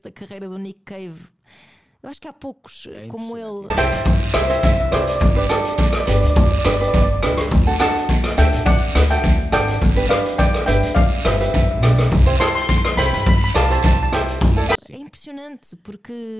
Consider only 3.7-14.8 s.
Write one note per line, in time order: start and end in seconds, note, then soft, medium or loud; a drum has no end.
3.77 3.89 C2 medium
3.77 4.13 E4 medium
3.77 4.12 G4 medium
3.77 4.13 C5 medium
3.77 4.31 E5 medium
3.77 4.37 G5 loud
3.77 closed hi-hat medium
3.77 short guiro medium
3.92 4.26 G2 medium
3.92 closed hi-hat medium
4.05 kick loud
4.05 closed hi-hat medium
4.05 long guiro medium
4.34 4.58 C2 medium
4.34 4.44 E4 medium
4.34 4.44 G4 medium
4.34 4.42 C5 medium
4.34 4.44 C5 medium
4.34 4.42 E5 medium
4.34 cross-stick medium
4.34 closed hi-hat medium
4.34 short guiro medium
4.43 4.49 E5 medium
4.49 4.76 E4 medium
4.49 4.76 G4 medium
4.49 4.76 C5 medium
4.49 4.58 E5 medium
4.49 closed hi-hat medium
4.59 4.64 E5 medium
4.59 closed hi-hat medium
4.63 4.86 C2 medium
4.63 4.72 E5 medium
4.63 kick medium
4.63 short guiro medium
4.73 4.79 E5 medium
4.80 4.88 E5 medium
4.91 5.15 C2 medium
4.91 5.19 E4 medium
4.91 5.19 G4 soft
4.91 4.99 B4 medium
4.91 5.19 C5 medium
4.91 5.00 D5 medium
4.91 cross-stick medium
4.91 closed hi-hat medium
5.01 5.08 D5 medium
5.07 5.14 D5 medium
5.07 closed hi-hat medium
5.15 5.22 D5 medium
5.20 5.44 G1 loud
5.20 5.30 D5 medium
5.20 kick loud
5.20 closed hi-hat medium
5.20 long guiro medium
5.31 5.37 D5 medium
5.35 5.44 D4 medium
5.35 5.44 G4 medium
5.35 5.44 B4 medium
5.35 5.45 D5 medium
5.46 5.85 D4 medium
5.46 5.85 A4 medium
5.46 5.52 D5 soft
5.46 cross-stick medium
5.46 closed hi-hat medium
5.51 5.85 G4 medium
5.51 5.59 D5 medium
5.60 5.67 D5 soft
5.65 closed hi-hat medium
5.69 5.75 D5 medium
5.76 5.81 D5 soft
5.76 kick medium
5.76 closed hi-hat medium
5.76 short guiro medium
5.82 5.89 D5 medium
5.90 5.97 D5 medium
5.90 cross-stick medium
6.00 6.05 D5 medium
6.06 6.20 G1 loud
6.06 6.43 D4 medium
6.06 6.43 G4 medium
6.06 6.43 B4 medium
6.06 6.12 D5 soft
6.06 closed hi-hat medium
6.06 short guiro medium
6.13 6.20 D5 medium
6.21 6.56 D2 medium
6.21 6.28 D5 medium
6.21 closed hi-hat medium
6.30 6.34 D5 medium
6.36 6.42 D5 medium
6.36 kick loud
6.36 closed hi-hat medium
6.36 long guiro medium
6.43 6.50 D5 medium
6.52 6.58 D5 soft
6.59 6.65 D5 medium
6.64 6.88 G1 loud
6.64 6.74 D4 medium
6.64 6.75 G4 medium
6.64 6.75 B4 medium
6.64 6.73 D5 medium
6.64 cross-stick medium
6.64 closed hi-hat medium
6.64 short guiro medium
6.74 6.81 D5 medium
6.80 7.06 D4 medium
6.80 7.06 G4 medium
6.80 7.06 B4 medium
6.80 6.87 D5 medium
6.80 closed hi-hat medium
6.88 6.94 D5 medium
6.93 7.24 G1 medium
6.93 7.01 D5 medium
6.93 kick medium
6.93 closed hi-hat medium
6.93 short guiro medium
7.02 7.10 D5 medium
7.23 7.45 C#2 medium
7.23 7.49 D4 medium
7.23 7.49 G4 medium
7.23 7.49 B4 medium
7.23 cross-stick medium
7.23 closed hi-hat medium
7.37 cross-stick medium
7.37 closed hi-hat medium
7.50 7.74 D2 loud
7.50 kick loud
7.50 closed hi-hat medium
7.50 long guiro medium
7.67 7.75 D4 medium
7.67 7.75 F#4 medium
7.67 7.75 A4 medium
7.80 8.15 D4 medium
7.80 8.15 F#4 medium
7.80 8.15 A4 medium
7.80 8.34 F#5 medium
7.80 8.40 A5 loud
7.80 cross-stick medium
7.80 closed hi-hat medium
7.95 closed hi-hat medium
8.09 kick medium
8.09 closed hi-hat medium
8.09 short guiro medium
8.24 cross-stick medium
8.37 8.50 D2 loud
8.37 8.73 D4 medium
8.37 8.73 F#4 medium
8.37 8.73 A4 medium
8.37 8.65 E5 medium
8.37 8.68 G5 loud
8.37 closed hi-hat medium
8.37 short guiro medium
8.52 8.86 A1 medium
8.52 closed hi-hat medium
8.66 9.07 D5 medium
8.66 9.07 F#5 medium
8.66 kick loud
8.66 closed hi-hat medium
8.66 long guiro medium
8.95 9.18 D2 loud
8.95 9.04 D4 medium
8.95 9.04 F#4 medium
8.95 9.05 B4 medium
8.95 cross-stick loud
8.95 closed hi-hat medium
8.95 short guiro medium
9.10 9.36 D4 medium
9.10 9.36 F#4 medium
9.10 9.36 A4 medium
9.10 9.50 E5 medium
9.10 9.52 G5 loud
9.10 closed hi-hat medium
9.24 9.54 D2 loud
9.24 kick loud
9.24 closed hi-hat medium
9.24 short guiro medium
9.52 9.75 G#1 medium
9.52 9.79 D4 medium
9.52 9.79 F#4 medium
9.52 9.79 A4 medium
9.52 10.06 D5 medium
9.52 10.12 G5 loud
9.52 cross-stick medium
9.52 closed hi-hat medium
9.68 closed hi-hat medium
9.81 10.04 G1 loud
9.81 kick loud
9.81 closed hi-hat medium
9.81 long guiro medium
9.96 10.05 D4 medium
9.96 10.05 G4 medium
9.96 10.05 B4 medium
10.09 10.45 D4 medium
10.09 10.45 G4 medium
10.09 10.45 B4 medium
10.09 10.37 D5 medium
10.09 10.39 F5 medium
10.09 cross-stick medium
10.09 closed hi-hat medium
10.26 closed hi-hat medium
10.38 10.66 D5 medium
10.38 10.65 G5 medium
10.38 kick medium
10.38 closed hi-hat medium
10.38 short guiro medium
10.54 cross-stick medium
10.66 10.80 G1 loud
10.66 11.03 D4 medium
10.66 11.03 G4 medium
10.66 11.03 B4 medium
10.66 10.94 E5 medium
10.66 10.94 G5 loud
10.66 closed hi-hat medium
10.83 11.16 D2 medium
10.83 closed hi-hat medium
10.95 11.22 D5 medium
10.95 11.25 F5 medium
10.95 kick loud
10.95 closed hi-hat medium
10.95 long guiro medium
11.25 11.48 G1 loud
11.25 11.34 D4 medium
11.25 11.34 G4 medium
11.25 11.35 B4 medium
11.25 11.33 C5 medium
11.25 11.32 E5 medium
11.25 cross-stick medium
11.25 closed hi-hat medium
11.25 short guiro medium
11.33 11.40 E5 medium
11.40 11.66 D4 medium
11.40 11.66 G4 medium
11.40 11.66 B4 medium
11.40 11.47 E5 medium
11.40 closed hi-hat medium
11.48 11.55 E5 medium
11.54 11.82 G1 loud
11.54 11.61 E5 medium
11.54 kick medium
11.54 closed hi-hat medium
11.54 short guiro medium
11.62 11.70 E5 medium
11.71 11.77 E5 medium
11.82 12.05 B1 medium
11.82 12.09 D4 medium
11.82 12.09 G4 soft
11.82 12.09 D5 medium
11.82 cross-stick medium
11.82 closed hi-hat medium
11.98 cross-stick medium
11.98 closed hi-hat medium
12.11 12.34 C2 loud
12.11 kick loud
12.11 closed hi-hat soft
12.11 long guiro medium
12.26 12.35 E4 medium
12.26 12.35 G4 medium
12.26 12.35 C5 medium
12.39 12.75 E4 medium
12.39 12.75 G4 medium
12.39 12.75 C5 medium
12.39 12.48 A5 medium
12.39 12.46 C6 loud
12.39 cross-stick medium
12.39 closed hi-hat medium
12.47 12.54 C6 medium
12.55 12.61 C6 medium
12.55 closed hi-hat medium
12.62 12.68 C6 medium
12.69 12.77 C6 medium
12.69 kick medium
12.69 closed hi-hat medium
12.69 short guiro medium
12.78 12.84 C6 medium
12.85 12.93 C6 medium
12.85 cross-stick medium
12.97 13.09 C2 loud
12.97 13.33 E4 medium
12.97 13.33 G4 medium
12.97 13.33 C5 medium
12.97 13.05 G5 medium
12.97 13.05 B5 loud
12.97 closed hi-hat medium
12.97 short guiro medium
13.06 13.13 B5 medium
13.13 13.46 G2 medium
13.13 13.21 B5 medium
13.13 closed hi-hat medium
13.22 13.28 B5 medium
13.22 long guiro medium
13.27 13.36 B5 medium
13.27 kick loud
13.27 closed hi-hat medium
13.37 13.43 B5 medium
13.44 13.51 B5 medium
13.54 13.78 C2 medium
13.54 13.64 E4 medium
13.54 13.64 G4 medium
13.54 13.64 D5 medium
13.54 13.63 F5 medium
13.54 13.63 A5 medium
13.54 cross-stick medium
13.54 closed hi-hat medium
13.54 short guiro medium
13.66 13.71 A5 medium
13.70 13.96 E4 medium
13.70 13.96 G4 medium
13.70 13.96 C5 medium
13.70 13.77 A5 medium
13.70 closed hi-hat medium
13.79 13.85 A5 medium
13.83 14.06 C2 medium
13.83 13.92 A5 medium
13.83 kick medium
13.83 closed hi-hat medium
13.83 short guiro medium
13.93 14.00 A5 medium
14.03 14.08 A5 medium
14.12 14.35 C2 medium
14.12 14.38 E4 medium
14.12 14.39 G4 medium
14.12 14.38 C5 medium
14.12 14.40 E5 medium
14.12 14.40 G5 medium
14.12 cross-stick medium
14.12 closed hi-hat medium
14.28 closed hi-hat medium
14.41 14.64 D2 loud
14.41 kick loud
14.41 closed hi-hat medium
14.41 long guiro medium
14.57 14.65 E4 medium
14.57 14.65 A4 medium
14.57 14.65 D5 medium
14.69 14.75 E4 medium
14.69 14.75 A4 medium
14.69 14.75 E5 medium
14.69 14.75 G5 medium
14.69 14.75 B5 loud
14.69 cross-stick medium
14.69 closed hi-hat medium